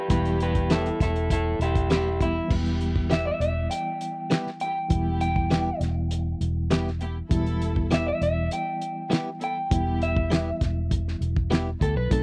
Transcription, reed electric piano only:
0.08 E3 G3 B3 E4
2.19 E3 G3 B3 E4
2.48 E3 G3 B3 E4
4.88 E3 G3 B3 E4
7.29 E3 G3 B3 E4
9.70 E3 G3 B3 E4
12.10 F#3 A3 C4 D#4

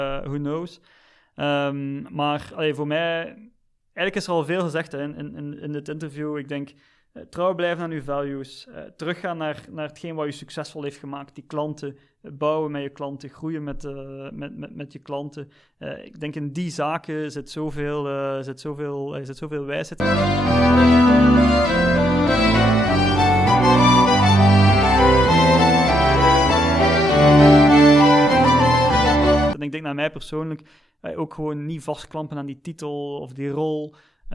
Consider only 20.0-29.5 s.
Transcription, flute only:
20.01 C5
20.16 D5
20.46 D5
20.76 C5
21.07 B4
21.37 D5
21.68 C5
21.97 B4
22.28 C5
22.57 D5
22.88 E5
23.17 F#5
23.48 G5
23.63 A5
23.78 B5
24.08 G5
24.22 F#5
24.37 E5
24.83 F#5
24.98 G5
25.28 A5
25.58 F#5
25.88 E5
26.19 G5
26.49 E5
26.80 E5
27.09 D5
27.39 E5
27.70 F#5
27.99 G5
28.30 G5
28.45 B5
28.60 A5
28.90 G5
29.06 F#5
29.21 D5

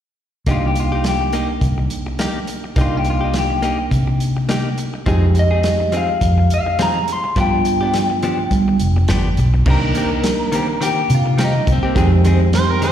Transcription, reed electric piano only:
0.47 A#3 D4 D#4
2.76 A#3 D4 D#4
5.06 G#3 D#4 G4
7.36 B3 D4 F4
9.66 A#3 D4 D#4
11.95 G#3 D#4 G4

